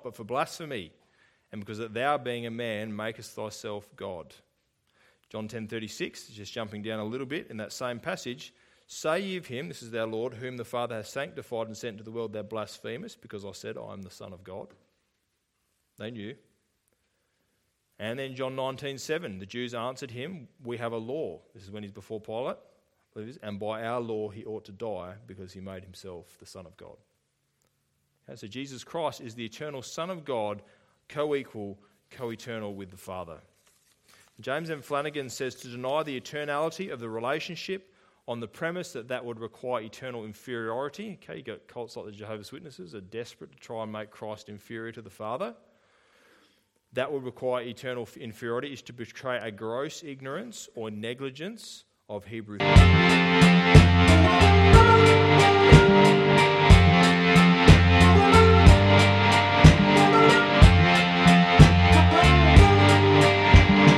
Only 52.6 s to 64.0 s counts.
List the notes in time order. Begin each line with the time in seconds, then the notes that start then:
Already playing: G2 D3 G3 A#3 D4 A#4
52.75 F2 F3 C4 F4 A4, kick, closed hi-hat
52.92 F3
53.09 C4 F4 A4, closed hi-hat
53.41 F3 C4 F4 A4, closed hi-hat
53.74 F2 F3 C4 F4 A4, kick, snare, closed hi-hat
54.07 F2 D#4, closed hi-hat
54.24 F4
54.40 F2 C4 F4 G4 A4, closed hi-hat
54.72 G2 D3 G3 A#3 D4 A4 A#4, kick, closed hi-hat
54.79 A#4
54.87 A4
55.05 G3 A#3 D4 A#4, closed hi-hat
55.38 G3 A#3 D4 G4 A#4, closed hi-hat
55.69 A#3 D4 A#4, kick, snare, closed hi-hat
55.73 G2 D3 G3
55.88 G3
56.05 closed hi-hat
56.37 G3 A#3 D4 A#4, closed hi-hat
56.69 F2 F3 C4 F4 A4, kick, closed hi-hat
56.86 F3
57.01 C4 F4 A4, closed hi-hat
57.34 F3 C4 F4 A4, closed hi-hat
57.66 F2 C4 F4 A4, kick, snare, closed hi-hat
57.70 F3
58.00 F2 F4, closed hi-hat
58.15 G4
58.32 F2 F4 A4, closed hi-hat
58.36 C4
58.65 G2 D3 G3 A#3 D4 A#4, kick, closed hi-hat
58.98 G3 A#3 D4 A#4, closed hi-hat
59.30 G3 A#3 D4 A#4, closed hi-hat
59.63 G2 D3 G3 A#3 D4 A#4, kick, snare, closed hi-hat
59.79 G3
59.95 G4, closed hi-hat
60.13 A4
60.28 G3 A#3 D4 A#4, closed hi-hat
60.61 F2 F3 C4 F4 A4, kick, closed hi-hat
60.78 F3
60.93 C4 F4 A4, closed hi-hat
61.25 F3 C4 F4 A4, closed hi-hat
61.58 F2 F3 C4 F4 A4, kick, snare, closed hi-hat
61.90 F2, closed hi-hat
61.94 D#4
62.11 F4
62.22 D2 C4 F4 A4, closed hi-hat
62.55 G2 D3 G3 A#3 D4 G4 A#4, kick, closed hi-hat
62.88 G3 A#3 D4 A#4, closed hi-hat
63.21 G3 A#3 D4 A#4, closed hi-hat
63.54 G2 D3 G3 A#3 D4 A#4, kick, snare
63.69 G3
63.87 snare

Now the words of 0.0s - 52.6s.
but for blasphemy and because that thou being a man makest thyself God. John 10:36 just jumping down a little bit in that same passage Say ye of him, this is our Lord, whom the Father has sanctified and sent to the world, thou blasphemest, because I said, I am the Son of God. They knew. And then John 19:7, the Jews answered him, We have a law. This is when he's before Pilate. And by our law he ought to die because he made himself the Son of God. Okay, so Jesus Christ is the eternal Son of God, co equal, co eternal with the Father. James M. Flanigan says to deny the eternality of the relationship on the premise that that would require eternal inferiority. Okay, you got cults like the Jehovah's Witnesses are desperate to try and make Christ inferior to the Father. That would require eternal inferiority is to betray a gross ignorance or negligence of Hebrew